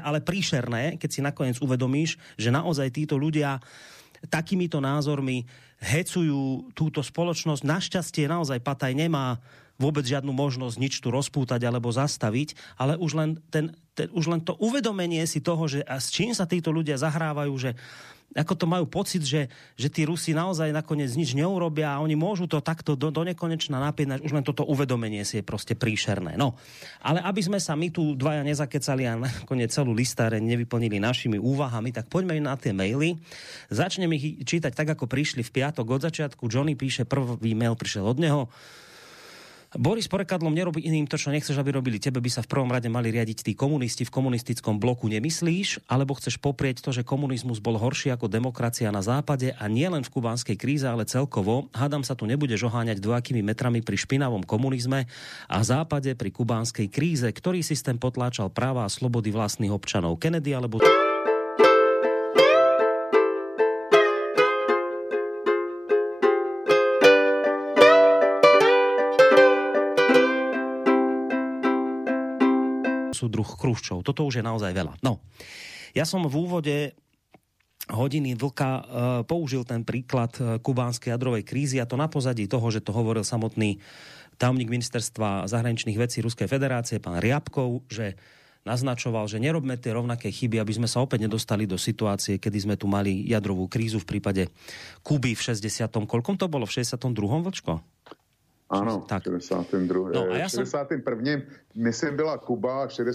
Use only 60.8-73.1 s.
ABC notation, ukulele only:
X:1
M:4/4
L:1/8
Q:"Swing" 1/4=78
K:C
V:1 name="Ukulele"
[EGAc] [EAc] [EGAc] [EAc] [EGAc] [EAc] [EGAc] [EAc] | [F_Ac] [FAc] [FAc] [FAc] [FAc] [FAc] [FGAc] [FAc] | [DGBd] [DGd] [DGBd] [DGd] [DGBd] [DGd] [DGBd] [DGd] | [CEGc] [CEc] [CEGc] [CEc] [CEGc] [CEc] [CEGc] [CEc] |]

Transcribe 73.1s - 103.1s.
sú druh Kruščov. Toto už je naozaj veľa. No, ja som v úvode hodiny vlka e, použil ten príklad e, kubánskej jadrovej krízy a to na pozadí toho, že to hovoril samotný tajomník ministerstva zahraničných vecí Ruskej federácie, pán Riabkov, že naznačoval, že nerobme tie rovnaké chyby, aby sme sa opäť nedostali do situácie, kedy sme tu mali jadrovú krízu v prípade Kuby v 60. Koľkom to bolo? V 62. vlčko? Ano, tak. 62. No, a ja 61. Som... myslím byla Kuba, v